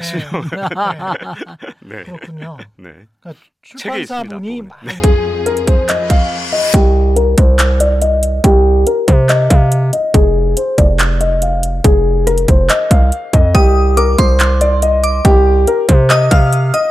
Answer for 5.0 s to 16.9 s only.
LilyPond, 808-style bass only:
\new Staff \with { instrumentName = "808-style bass" } { \clef bass \time 4/4 \key c \minor \tempo 4 = 141 r1 | c,4. c,2~ c,8 | c,4 r8 c4 c4 r8 | f,,4 r8 f,,2~ f,,8 |
f,,4. f,,8 r8 c,8 r8 f,8 | c,4. c,2~ c,8 | c,4 r8 c4 c4 r8 | }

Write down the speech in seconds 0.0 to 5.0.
네. 네. 그렇군요. 네. 그러니까 출판사분이 그 막.